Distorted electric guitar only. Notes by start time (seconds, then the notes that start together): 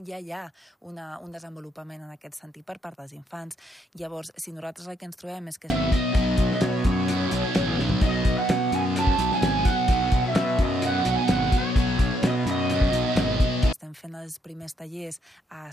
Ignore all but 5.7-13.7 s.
Already playing: B2 F#3 B3
6.13 B2 F#3
6.18 B3
7.09 B2 F#3
7.13 B3
8.02 B2 F#3
8.06 B3
8.96 B2 F#3 B3
9.88 B2 F#3 B3
10.83 B2 F#3
10.87 B3
11.76 B2 F#3 B3
12.70 B2 F#3
12.75 B3
13.63 B2 F#3 B3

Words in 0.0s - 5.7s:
ja hi ha una, un desenvolupament en aquest sentit per part dels infants. Llavors, si nosaltres el que ens trobem és que